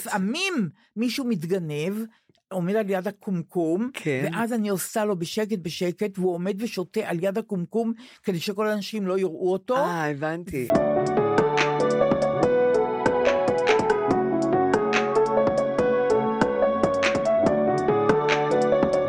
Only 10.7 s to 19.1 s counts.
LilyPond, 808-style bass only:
\new Staff \with { instrumentName = "808-style bass" } { \clef bass \time 4/4 \key fis \minor \tempo 4 = 143 d,8 d16 d,16 a,8 d4 r8. d,8 d16 | e,,4. e,8. d,,16 e,,8. e,,8. | fis,,4 fis,8 fis,,4.~ fis,,16 fis,,8. | fis,,8. cis16. fis,,16. cis,8. fis,16 fis,8 cis,16 fis,,8 a,16 |
d,8 d16 d,16 a,8 d4 r8. d,8 d16 | }